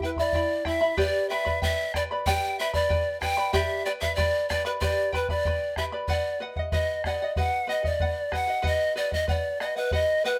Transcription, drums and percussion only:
0.00 bombo low
0.16 bombo low
0.33 bombo low
0.65 bombo rim, bombo low
0.97 bombo low
1.46 bombo low
1.62 bombo low
1.94 bombo rim, bombo low
2.26 bombo low
2.74 bombo low
2.90 bombo low
3.22 bombo rim, bombo low
3.53 bombo low
4.02 bombo low
4.18 bombo low
4.50 bombo rim, bombo low
4.81 bombo low
5.13 bombo low
5.28 bombo low
5.45 bombo low
5.76 bombo rim, bombo low
6.08 bombo low
6.56 bombo low
6.72 bombo low
7.04 bombo rim, bombo low
7.36 bombo low
7.84 bombo low
8.00 bombo low
8.32 bombo rim, bombo low
8.64 bombo low
9.12 bombo low
9.28 bombo low
9.60 bombo rim
9.91 bombo low

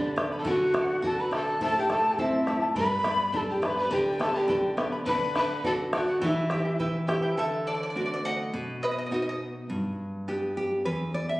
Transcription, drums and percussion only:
0.18 bombo rim, bombo low
0.45 bombo low
0.74 bombo rim, bombo low
1.04 bombo low
1.33 bombo rim, bombo low
1.61 bombo low
1.90 bombo rim, bombo low
2.18 bombo low
2.47 bombo rim, bombo low
2.75 bombo low
3.04 bombo rim, bombo low
3.34 bombo low
3.63 bombo rim, bombo low
3.92 bombo low
4.21 bombo rim, bombo low
4.49 bombo low
4.78 bombo rim, bombo low
5.07 bombo low
5.35 bombo rim, bombo low
5.64 bombo low
5.93 bombo rim, bombo low
6.22 bombo low
6.50 bombo rim, bombo low
6.80 bombo low
7.09 bombo rim, bombo low

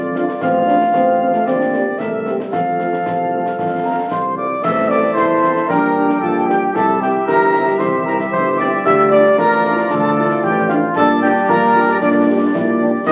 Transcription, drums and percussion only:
0.15 snare
0.29 snare
0.41 concert bass drum, snare, crash
0.68 snare
0.81 snare
0.94 concert bass drum, snare
1.34 snare
1.47 concert bass drum, snare
1.60 snare
1.73 snare
2.00 concert bass drum, snare
2.26 snare
2.40 snare
2.53 concert bass drum, snare
2.80 snare
2.93 snare
3.06 concert bass drum, snare
3.46 snare
3.59 concert bass drum, snare
4.11 concert bass drum, snare
4.64 concert bass drum, snare, crash
4.91 snare
5.17 concert bass drum, snare
5.44 snare
5.57 snare
5.70 concert bass drum, snare
6.10 snare
6.23 concert bass drum
6.50 snare
6.76 concert bass drum, snare
7.02 snare
7.28 concert bass drum, snare
7.54 snare
7.68 snare
7.80 concert bass drum, snare
8.20 snare
8.33 concert bass drum
8.60 snare
8.86 concert bass drum, snare, crash
9.12 snare
9.38 concert bass drum, snare
9.65 snare
9.77 snare
9.90 concert bass drum, snare
10.30 snare
10.43 concert bass drum
10.70 snare
10.96 concert bass drum, snare
11.23 snare
11.49 concert bass drum, snare
11.76 snare
11.89 snare
12.02 concert bass drum, snare
12.55 concert bass drum, snare
13.07 concert bass drum, snare, crash

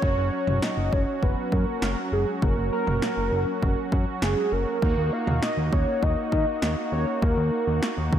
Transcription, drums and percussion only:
0.02 kick
0.47 mid tom
0.62 snare
0.93 kick
1.23 kick
1.52 kick
1.82 snare
2.42 kick
2.87 mid tom
3.02 snare
3.63 kick
3.92 kick
4.22 snare
4.82 kick
5.27 mid tom
5.42 snare
5.73 kick
6.03 kick
6.32 kick
6.62 snare
7.22 kick
7.83 snare
8.13 kick

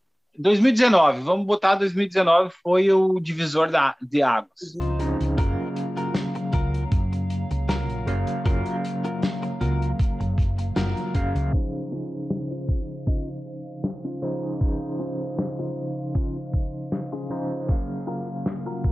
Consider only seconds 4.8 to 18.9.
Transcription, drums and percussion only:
4.81 closed hi-hat
5.00 closed hi-hat
5.20 closed hi-hat
5.38 kick, closed hi-hat
5.76 closed hi-hat
5.97 closed hi-hat
6.15 snare, closed hi-hat
6.35 closed hi-hat
6.53 kick, closed hi-hat
6.74 closed hi-hat
6.92 kick, closed hi-hat
7.13 closed hi-hat
7.30 closed hi-hat
7.51 closed hi-hat
7.69 snare, closed hi-hat
7.90 closed hi-hat
8.07 closed hi-hat
8.27 closed hi-hat
8.46 kick, closed hi-hat
8.66 closed hi-hat
8.85 closed hi-hat
9.05 closed hi-hat
9.22 snare, closed hi-hat
9.43 closed hi-hat
9.61 closed hi-hat
9.82 closed hi-hat
9.99 kick, closed hi-hat
10.21 closed hi-hat
10.38 kick, closed hi-hat
10.58 closed hi-hat
10.76 snare, closed hi-hat
10.97 closed hi-hat
11.15 kick, closed hi-hat
11.36 closed hi-hat
11.53 kick
12.30 snare
12.69 kick
13.07 kick
13.84 snare
14.61 kick
15.39 snare
16.15 kick
16.53 kick
16.92 snare
17.69 kick
18.46 snare
18.84 kick

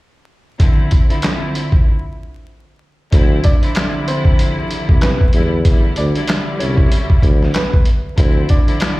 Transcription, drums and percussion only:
0.60 kick, closed hi-hat
0.91 kick, closed hi-hat
1.10 closed hi-hat
1.22 snare, clap, closed hi-hat
1.55 closed hi-hat
1.72 kick
3.12 kick, closed hi-hat
3.44 kick, closed hi-hat
3.63 closed hi-hat
3.75 snare, clap, closed hi-hat
4.08 closed hi-hat
4.25 kick
4.39 closed hi-hat
4.71 closed hi-hat
4.89 kick
5.01 snare, clap, closed hi-hat
5.21 kick
5.33 closed hi-hat
5.65 kick, closed hi-hat
5.96 closed hi-hat
6.15 closed hi-hat
6.28 snare, clap, closed hi-hat
6.60 closed hi-hat
6.78 kick
6.92 closed hi-hat
7.10 kick
7.22 kick, closed hi-hat
7.43 snare
7.54 snare, clap, closed hi-hat
7.73 kick
7.85 closed hi-hat
8.18 kick, closed hi-hat
8.49 kick, closed hi-hat
8.68 closed hi-hat
8.80 snare, clap, closed hi-hat

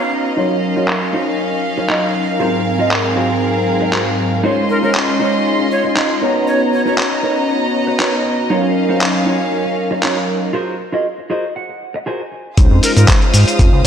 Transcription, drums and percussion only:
0.88 clap
1.90 clap
2.91 clap
3.93 clap
4.95 clap
5.97 clap
6.98 clap
8.00 clap
9.01 clap
10.03 clap
12.57 kick, closed hi-hat, shaker
12.83 open hi-hat, shaker
12.97 closed hi-hat, shaker
13.08 kick, clap, closed hi-hat, shaker
13.22 closed hi-hat
13.34 open hi-hat, shaker
13.48 closed hi-hat, shaker
13.59 kick, closed hi-hat, shaker

